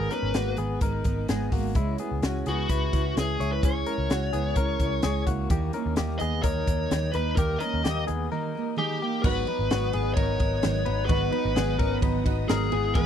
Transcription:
Already playing: G#2 D#3 G#3 B3 D#4 G#4 A#4
0.10 G#3 B3 C#4 D#4 A#4 B4, closed hi-hat
0.23 G#1
0.34 G#1 G#2 D#3 G#3 A#3 B3 D#4 F#4 A#4, snare, closed hi-hat
0.57 G#1 G#3 B3 D#4 G#4 A#4, closed hi-hat
0.81 G#1 G#3 B3 D#4 A#4, kick, closed hi-hat
1.04 G#1 B3 D#4 A#4, kick, closed hi-hat
1.08 G#3
1.29 G#1 G#2 D#3 G#3 B3 D#4 G#4 A#4, snare, closed hi-hat
1.52 G#1 A#3 B3 D#4 F#4 A#4, kick, open hi-hat
1.56 G#3
1.75 C#2 C#3 G#3 C#4 E4, kick, closed hi-hat
1.98 B3 C#4 E4 G#4, closed hi-hat
2.03 G#3
2.12 C#2
2.23 C#2 C#3 G#3 C#4 E4 F#4, snare, closed hi-hat
2.46 C#2 G#3 B3 C#4 E4 F#4 G#4, closed hi-hat
2.69 C#2 C#3 G#3 C#4 E4 B4, kick, closed hi-hat
2.93 C#2 G#3 C#4 E4, kick, closed hi-hat
3.17 C#2 C#3 G#3 C#4 E4 G#4, snare, closed hi-hat
3.39 C#2 G#3 C#4 E4 C#5, closed hi-hat
3.52 B4
3.63 C#2 C#3 G#3 C#4 E4 G#4 C#5, kick, closed hi-hat
3.86 G#3 C#4 E4 A#4, closed hi-hat
3.98 C#2
4.10 C#2 C#3 G#3 C#4 E4 F#4, snare, closed hi-hat
4.33 C#2 G#3 B3 C#4 E4 G#4, closed hi-hat
4.56 C#2 C#3 G#3 C#4 A#4, kick, closed hi-hat
4.60 E4
4.79 C#2 C#4 E4, kick, closed hi-hat
4.84 G#3
5.03 C#2 C#3 G#3 C#4 E4 G#4, snare, closed hi-hat
5.26 C#2 G#3 A#3 C#4 E4 F#4, kick, closed hi-hat
5.50 D#2 D#3 G3 A#3 D#4 G4, kick, closed hi-hat
5.73 G3 A#3 C#4 D#4 A#4, closed hi-hat
5.86 D#2
5.96 D#2 D#3 G3 A#3 D#4 G4, snare, closed hi-hat
6.19 D#2 G3 A#3 B3 D#4 G#4 D#5, closed hi-hat
6.42 D#2 D#3 G3 A#3 D#4 A#4 C#5, kick, closed hi-hat
6.66 D#2 G3 A#3 D#4, kick, closed hi-hat
6.89 D#2 D#3 G3 A#3 D#4, snare, closed hi-hat
7.12 D#2 A#3 D#4 B4, closed hi-hat
7.17 G3
7.36 D#2 D#3 G3 A#3 D#4 G4 A#4, kick, closed hi-hat
7.58 C#4 D#4 A#4 D#5, closed hi-hat
7.63 G3 A#3
7.74 D#2
7.84 D#2 D#3 G3 A#3 D#4 G4, snare, closed hi-hat
8.07 D#2 G3 A#3 B3 D#4 G#4, closed hi-hat
8.31 D#3 G3 A#3 D#4 A#4
8.55 G3 A#3 D#4
8.76 D#3 G3 A#3 D#4 G4 G#4
8.99 G3 A#3 D#4 G4
9.22 G#1 G#2 D#3 F#3 B3 D#4 F#4 B4 D#5 F#5 D#6, kick, crash
9.26 B4
9.46 F#3 B3 D#4 B4, ride
9.59 G#1
9.69 G#1 G#2 D#3 F#3 B3 D#4 F#4, snare, ride
9.92 G#1 F#3 B3 D#4 G#4, ride
10.14 G#1 D#3 F#3 D#4 A#4 C#5, kick, ride
10.18 B3 D#4
10.38 G#1 F#3 B3 D#4, kick, ride
10.62 G#1 G#2 D#3 F#3 B3 D#4, snare, ride
10.84 F#3 B3 D#4 B4, ride
10.88 G#1
11.06 G#1 G#2 D#3 F#3 B3 D#4 F#4 B4, kick, ride
11.10 B3 D#4 F#4 B4
11.31 F#3 B3 D#4 B4, ride
11.45 G#1
11.54 G#1 G#2 D#3 F#3 B3 D#4 G#4, snare, ride
11.78 G#1 F#3 B3 C#4 D#4 A#4, kick, ride
12.00 G#1 D#3 F#3 B3 D#4 B4, kick, ride
12.04 D#4
12.24 G#1 F#3 B3 D#4 F#4 B4, kick, ride
12.48 G#1 G#2 D#3 F#3 B3 D#4 G#4 A#4, snare, ride
12.70 G#1 G#3 B3 E4 G#4 B4 E5 G#5 E6, ride
12.94 G#2 E3 G#3 B3 E4 G#4 B4, kick, ride

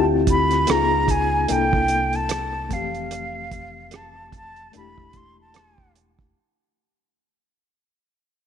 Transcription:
Already playing: D2 C4 E4 F4 G4
0.27 B5, kick, closed hi-hat
0.51 cross-stick, closed hi-hat
0.67 C#2 B3 D#4 F4, cross-stick, closed hi-hat
0.71 G#4 A#5
1.08 G#5, kick, closed hi-hat
1.48 C2 A#3 D4 E4 A4 G5, closed hi-hat
1.73 kick
1.88 closed hi-hat
2.13 A5, closed hi-hat
2.29 cross-stick, closed hi-hat
2.69 F1 A3 C4, kick, closed hi-hat
2.73 E3 G4 F5
2.95 closed hi-hat
3.11 closed hi-hat
3.51 kick, closed hi-hat
3.91 cross-stick, closed hi-hat
3.96 A5
4.32 kick, closed hi-hat
4.37 A5
4.56 closed hi-hat
4.71 E1 A3 D4, closed hi-hat
4.76 E4 G4 B5
4.98 kick
5.13 C6, kick, closed hi-hat
5.41 A5
5.54 cross-stick, closed hi-hat
5.78 kick
5.96 closed hi-hat
6.19 kick

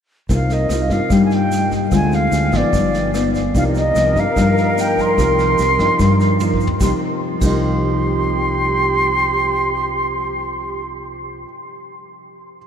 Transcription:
0.29 C2 C3 A#3 D#4 F4 F5, kick, snare, shaker
0.50 A#4 D#5, snare, shaker
0.66 C2 D#5, cross-stick, snare
0.70 A#3 D#4 F4, shaker
0.82 F5
0.90 G2 A#3 D#4 F4 F5, kick, snare, shaker
1.10 G2 G3 A#3 D#4 F4, kick, cross-stick, snare, shaker
1.25 G#5
1.31 snare, shaker
1.35 G5
1.51 snare, shaker
1.71 kick, snare, shaker
1.92 D2 D3 G#3 C4 F4 G#5, kick, cross-stick, snare, shaker
2.12 F5, snare, shaker
2.32 D2, snare, shaker
2.52 G#1 F3 B3 D#4, kick, cross-stick, snare, shaker
2.57 D5
2.73 G1 G2, kick, snare, shaker
2.94 snare, shaker
3.14 F3 B3 D#4, cross-stick, snare, shaker
3.34 kick, snare, shaker
3.54 C2 C3 F3 A#3 D#4 A#4 F5, kick, snare, shaker
3.75 D#5, snare, shaker
3.96 C2 F3 A#3 D#4, cross-stick, snare, shaker
4.16 G2, kick, snare, shaker
4.20 F5
4.36 G2 F3 A#3 D#4, kick, cross-stick, snare, shaker
4.58 snare, shaker
4.78 G5, snare, shaker
4.98 C6, kick, snare, shaker
5.18 C2 C3 F3 A#3 D#4, kick, cross-stick, snare, shaker
5.39 snare, shaker
5.58 C2, snare, shaker
5.79 G2 F3 A#3 D#4, kick, cross-stick, snare, shaker
5.99 G2, kick, snare, shaker
6.20 snare, shaker
6.40 F3 A#3 D#4, high tom, shaker
6.54 kick
6.60 shaker
6.67 floor tom
6.79 C2 C3 F3 D#4 G4 C6, kick, snare, shaker
6.84 A#3 D#4
7.40 C2 C3 F3 D#4 G4, kick, crash, shaker
7.44 A#3 D#4 C6

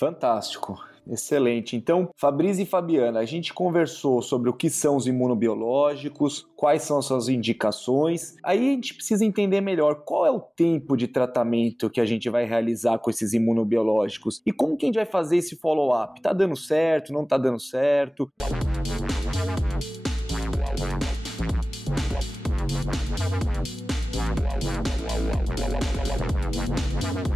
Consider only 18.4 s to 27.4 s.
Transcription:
Already playing: A3 F#4 A4
18.50 E1, closed hi-hat
18.61 F#1, kick, closed hi-hat
18.74 closed hi-hat
18.85 open hi-hat
18.98 F#1, closed hi-hat
19.09 kick, snare, closed hi-hat
19.22 closed hi-hat
19.33 F#2, open hi-hat
19.57 F#1, kick, closed hi-hat
19.70 closed hi-hat
19.81 open hi-hat
19.94 closed hi-hat
20.05 kick, snare, closed hi-hat
20.18 closed hi-hat
20.29 A1, open hi-hat
20.42 closed hi-hat
20.53 F#1, kick, closed hi-hat
20.66 closed hi-hat
20.77 F#1, open hi-hat
20.90 closed hi-hat
21.01 F#1, kick, snare, closed hi-hat
21.14 closed hi-hat
21.25 snare, open hi-hat
21.38 A1, closed hi-hat
21.49 kick, closed hi-hat
21.63 closed hi-hat
21.73 open hi-hat
21.86 F#1, closed hi-hat
21.97 kick, snare, closed hi-hat
22.10 F#1, kick, closed hi-hat
22.21 open hi-hat
22.34 closed hi-hat
22.45 F#1 B4, kick, closed hi-hat
22.58 closed hi-hat
22.69 open hi-hat
22.82 F#1, closed hi-hat
22.93 kick, snare, closed hi-hat
23.06 closed hi-hat
23.17 F#2, open hi-hat
23.41 F#1, kick, closed hi-hat
23.54 closed hi-hat
23.65 open hi-hat
23.78 closed hi-hat
23.89 kick, snare, closed hi-hat
24.02 closed hi-hat
24.13 A1, open hi-hat
24.26 closed hi-hat
24.37 F#1, kick, closed hi-hat
24.50 closed hi-hat
24.61 F#1, open hi-hat
24.74 closed hi-hat
24.85 F#1, kick, snare, closed hi-hat
24.98 A1, closed hi-hat
25.09 open hi-hat
25.33 kick, closed hi-hat
25.46 E1, closed hi-hat
25.57 F#1, open hi-hat
25.70 closed hi-hat
25.81 F#1, kick, snare, closed hi-hat
25.94 kick, closed hi-hat
26.05 open hi-hat
26.18 E1, closed hi-hat
26.29 F#1, kick, closed hi-hat
26.42 closed hi-hat
26.53 open hi-hat
26.66 F#1, closed hi-hat
26.77 kick, snare, closed hi-hat
26.90 closed hi-hat
27.01 F#2, open hi-hat
27.25 F#1, kick, closed hi-hat

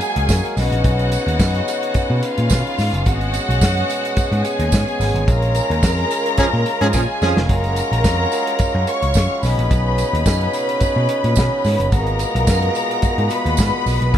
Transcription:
Already playing: F#3 G#3 A#3 F#4 G#4 G#5
0.01 closed hi-hat, tambourine
0.16 C#2, closed hi-hat
0.29 F#2, kick, snare, tambourine
0.45 closed hi-hat
0.56 B1 C#3 B3 C#4 D#4 F#4 F#5, snare, open hi-hat, tambourine
0.72 A#1, closed hi-hat
0.84 B1, kick, closed hi-hat, tambourine
0.99 closed hi-hat
1.12 closed hi-hat, tambourine
1.27 D#2, closed hi-hat
1.40 F#2, kick, snare, tambourine
1.54 closed hi-hat
1.68 closed hi-hat, tambourine
1.83 closed hi-hat
1.94 muted picked electric bass stroke, kick, closed hi-hat, tambourine
2.10 B2
2.23 F4 F5, closed hi-hat, tambourine
2.38 A#2, closed hi-hat
2.50 B2, kick, snare, tambourine
2.67 closed hi-hat
2.78 G#2, snare, open hi-hat, tambourine
2.93 F#1, closed hi-hat
3.06 G#1 B2 G#3 F#4 F#5, kick, closed hi-hat, tambourine
3.21 closed hi-hat
3.34 closed hi-hat, tambourine
3.49 B1, closed hi-hat
3.61 F#2, kick, snare, tambourine
3.77 closed hi-hat
3.90 closed hi-hat, tambourine
4.05 closed hi-hat
4.17 muted picked electric bass stroke, kick, closed hi-hat, tambourine
4.32 G#2, closed hi-hat
4.45 G#4 G#5, closed hi-hat, tambourine
4.59 D#2, closed hi-hat
4.72 G#2, kick, snare, tambourine
4.88 closed hi-hat
5.00 G#1, snare, open hi-hat, tambourine
5.14 G#1, closed hi-hat
5.28 A#1 C#3 F4 A#4 A#5, kick, closed hi-hat, tambourine
5.42 closed hi-hat
5.55 closed hi-hat, tambourine
5.70 D#2, closed hi-hat
5.83 F2, kick, snare, tambourine
5.98 closed hi-hat
6.11 closed hi-hat, tambourine
6.26 closed hi-hat
6.37 F3 C#4 G#4, muted picked electric bass stroke, kick, closed hi-hat, tambourine
6.54 A#2
6.66 closed hi-hat
6.81 G#2 F3 C#4 G#4, closed hi-hat
6.93 A#2 F3 C#4 G#4 G#5, kick, snare, tambourine
7.22 F2 F3 C#4 G#4, snare, tambourine
7.37 F1, snare
7.49 F#1 F4 F#4 A#4 A#5, kick, closed hi-hat
7.64 closed hi-hat
7.76 closed hi-hat, tambourine
7.92 A#1, closed hi-hat
8.04 F2, kick, snare, tambourine
8.32 closed hi-hat, tambourine
8.47 closed hi-hat
8.59 muted picked electric bass stroke, kick, closed hi-hat, tambourine
8.75 F#2
8.87 C#5 C#6, closed hi-hat, tambourine
9.02 C#2, closed hi-hat
9.14 F#2, kick, snare, tambourine
9.43 B1 B2 C#3 D#4 B4 B5, snare, open hi-hat, tambourine
9.58 A#1, closed hi-hat
9.71 B1, kick, closed hi-hat, tambourine
9.98 closed hi-hat, tambourine
10.13 D#2, closed hi-hat
10.26 F#2, kick, snare, tambourine
10.41 closed hi-hat
10.53 closed hi-hat, tambourine
10.69 closed hi-hat
10.81 muted picked electric bass stroke, kick, closed hi-hat, tambourine
10.96 B2
11.09 closed hi-hat
11.24 A#2, closed hi-hat
11.36 B2, kick, snare, tambourine
11.64 G#2, snare, open hi-hat, tambourine
11.80 F#1, closed hi-hat
11.92 G#1 A#2 G#3 F#4 A#4 A#5, kick, closed hi-hat, tambourine
12.07 closed hi-hat
12.19 closed hi-hat, tambourine
12.35 B1, closed hi-hat
12.47 F#2, kick, snare, tambourine
12.62 closed hi-hat
12.75 closed hi-hat, tambourine
12.91 closed hi-hat
13.02 muted picked electric bass stroke, kick, closed hi-hat, tambourine
13.18 G#2, closed hi-hat
13.30 B4 B5, closed hi-hat, tambourine
13.46 D#2, closed hi-hat
13.57 G#2, kick, snare, tambourine
13.86 B1, open hi-hat, tambourine
14.01 B1, closed hi-hat
14.14 C#2, kick, closed hi-hat

